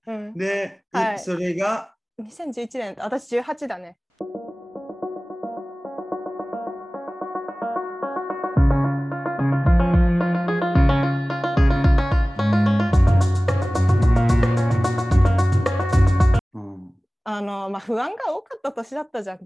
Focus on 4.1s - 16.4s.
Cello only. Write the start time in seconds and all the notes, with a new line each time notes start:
8.57 C#3
9.38 C#3
9.66 F3
10.75 C#3
11.57 C#3
12.39 G#2
12.93 F#2
13.75 F#2
14.02 A#2
15.11 F#2
15.93 F#2